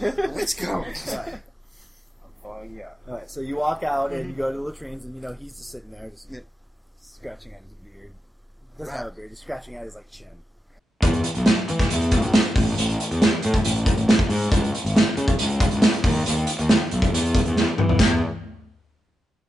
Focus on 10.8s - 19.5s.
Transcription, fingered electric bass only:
11.02 11.19 E2 medium
11.37 11.53 B1 medium
11.70 11.78 E3 medium
11.91 12.23 E2 medium
12.23 12.40 A#1 medium
12.56 12.73 A1 medium
12.78 12.95 A1 medium
13.12 13.28 E2 medium
13.45 13.53 A2 medium
13.66 13.90 A1 medium
13.98 14.14 A1 medium
14.29 14.46 G#2 medium
14.52 14.69 C#2 medium
14.84 15.01 G#1 medium
15.18 15.26 C#3 medium
15.40 15.65 C#2 medium
15.73 15.89 C#2 medium
16.05 16.21 D#2 medium
16.28 16.44 D#2 medium
16.59 16.76 D#2 medium
16.92 17.00 B1 medium
17.12 17.37 E2 medium
17.46 17.62 E2 medium
17.80 17.96 E3 medium
18.00 18.20 E2 medium

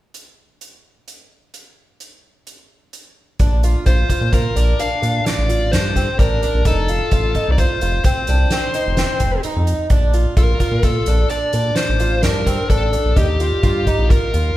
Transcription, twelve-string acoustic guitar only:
3.40 3.61 D4 medium
3.64 3.85 F4 medium
3.87 4.08 F4 medium
4.11 4.31 F4 medium
4.34 4.54 F4 medium
4.56 4.77 D4 medium
4.79 5.01 D4 medium
5.02 5.44 D4 medium
5.49 5.70 F4 medium
5.72 5.94 D4 medium
5.96 6.17 C4 medium
6.19 6.40 D4 medium
6.43 6.64 D4 medium
6.66 6.87 D#4 medium
6.89 7.10 F4 medium
7.13 7.33 F4 medium
7.36 7.56 D#4 medium
7.58 7.79 F4 medium
7.82 8.03 F4 medium
8.06 8.26 C4 medium
8.29 8.50 D4 medium
8.52 8.73 C4 medium
8.75 8.96 D#4 medium
8.98 9.40 C4 medium
9.45 9.87 D#4 medium
9.91 10.12 D4 medium
10.14 10.35 F4 medium
10.37 10.58 F4 medium
10.60 10.82 F4 medium
10.84 11.05 F4 medium
11.08 11.29 D4 medium
11.31 11.52 D4 medium
11.54 11.96 D4 medium
12.00 12.21 F4 medium
12.23 12.45 D4 medium
12.46 12.68 C4 medium
12.70 12.91 D4 medium
12.93 13.14 D4 medium
13.16 13.37 D#4 medium
13.40 13.61 F4 medium
13.63 13.84 F4 medium
13.87 14.08 D#4 medium
14.10 14.31 F4 medium
14.34 14.55 F4 medium

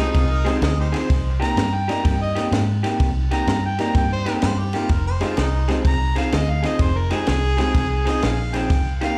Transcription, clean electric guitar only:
0.00 0.24 F3 medium
0.00 0.24 C4 medium
0.00 0.24 D#4 medium
0.00 0.23 G#4 medium
0.45 0.71 F3 medium
0.45 0.71 C4 medium
0.45 0.71 D#4 medium
0.45 0.71 G#4 medium
0.92 1.10 F3 medium
0.92 1.10 C4 medium
0.92 1.09 D#4 medium
0.92 1.09 G#4 medium
1.40 1.67 C3 medium
1.40 1.67 A#3 medium
1.40 1.66 D#4 medium
1.40 1.66 G4 medium
1.88 2.14 C3 medium
1.88 2.14 A#3 medium
1.88 2.14 D#4 medium
1.88 2.14 G4 medium
2.35 2.62 C3 medium
2.35 2.62 A#3 medium
2.35 2.61 D#4 medium
2.35 2.61 G4 medium
2.83 3.10 C3 medium
2.83 3.09 A#3 medium
2.83 3.09 D#4 medium
2.83 3.09 G4 medium
3.31 3.57 C3 medium
3.31 3.57 A#3 medium
3.31 3.57 D#4 medium
3.31 3.57 G4 medium
3.79 4.05 C3 medium
3.79 4.05 A#3 medium
3.79 4.04 D#4 medium
3.79 4.04 G4 medium
4.26 4.52 C3 medium
4.26 4.52 A#3 medium
4.26 4.52 D#4 medium
4.26 4.51 G4 medium
4.74 4.90 C3 medium
4.74 4.90 A#3 medium
4.74 4.90 D#4 medium
4.74 4.90 G4 medium
5.21 5.47 F3 medium
5.21 5.47 C4 medium
5.21 5.47 D#4 medium
5.21 5.47 G#4 medium
5.68 5.94 F3 medium
5.68 5.94 C4 medium
5.68 5.94 D#4 medium
5.68 5.94 G#4 medium
6.16 6.42 F3 medium
6.16 6.42 C4 medium
6.16 6.42 D#4 medium
6.16 6.41 G#4 medium
6.63 6.89 F3 medium
6.63 6.89 C4 medium
6.63 6.89 D#4 medium
6.63 6.89 G#4 medium
7.10 7.37 F3 medium
7.10 7.37 C4 medium
7.10 7.37 D#4 medium
7.10 7.36 G#4 medium
7.57 7.84 F3 medium
7.57 7.84 C4 medium
7.57 7.84 D#4 medium
7.57 7.83 G#4 medium
8.05 8.32 F3 medium
8.05 8.32 C4 medium
8.05 8.32 D#4 medium
8.05 8.31 G#4 medium
8.53 8.71 F3 medium
8.53 8.70 C4 medium
8.53 8.70 D#4 medium
8.53 8.70 G#4 medium
9.01 9.17 C3 medium
9.01 9.17 A#3 medium
9.01 9.17 D#4 medium
9.01 9.17 G4 medium

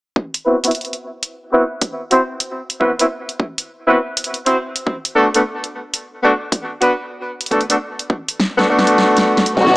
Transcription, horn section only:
0.46 0.56 B3 medium
0.46 0.56 C4 medium
0.46 0.56 E4 medium
0.46 0.56 F#4 medium
0.46 0.56 B4 medium
0.64 0.70 B3 medium
0.64 0.70 C4 medium
0.64 0.70 E4 medium
0.64 0.70 F#4 medium
0.64 0.70 B4 medium
1.52 1.62 B3 medium
1.52 1.62 C4 medium
1.52 1.62 E4 medium
1.52 1.62 F#4 medium
1.52 1.62 B4 medium
2.11 2.21 C4 medium
2.11 2.21 E4 medium
2.11 2.21 F#4 medium
2.11 2.21 C5 medium
2.80 2.91 B3 medium
2.80 2.91 C4 medium
2.80 2.91 E4 medium
2.80 2.91 F#4 medium
2.80 2.91 B4 medium
2.99 3.05 B3 medium
2.99 3.05 C4 medium
2.99 3.05 E4 medium
2.99 3.05 F#4 medium
2.99 3.05 B4 medium
3.87 3.97 B3 medium
3.87 3.97 C4 medium
3.87 3.97 E4 medium
3.87 3.97 F#4 medium
3.87 3.97 B4 medium
4.46 4.56 C4 medium
4.46 4.56 E4 medium
4.46 4.56 F#4 medium
4.46 4.56 C5 medium
5.16 5.26 A3 medium
5.16 5.26 B3 medium
5.16 5.26 D4 medium
5.16 5.26 F#4 medium
5.16 5.26 A4 medium
5.34 5.41 A3 medium
5.34 5.41 B3 medium
5.34 5.41 D4 medium
5.34 5.41 F#4 medium
5.34 5.41 A4 medium
6.23 6.32 A3 medium
6.23 6.32 B3 medium
6.23 6.32 D4 medium
6.23 6.32 F#4 medium
6.23 6.32 A4 medium
6.81 6.91 B3 medium
6.81 6.91 D4 medium
6.81 6.91 F#4 medium
6.81 6.91 B4 medium
7.51 7.61 A3 medium
7.51 7.61 B3 medium
7.51 7.61 D4 medium
7.51 7.61 F#4 medium
7.51 7.61 A4 medium
7.69 7.76 A3 medium
7.69 7.76 B3 medium
7.69 7.76 D4 medium
7.69 7.76 F#4 medium
7.69 7.76 A4 medium
8.57 8.66 A3 medium
8.57 8.66 B3 medium
8.57 8.66 D4 medium
8.57 8.66 F#4 medium
8.57 8.66 A4 loud
8.68 9.56 A3 medium
8.68 9.56 B3 medium
8.68 9.56 D4 medium
8.68 9.56 F#4 medium
8.68 9.56 A4 loud

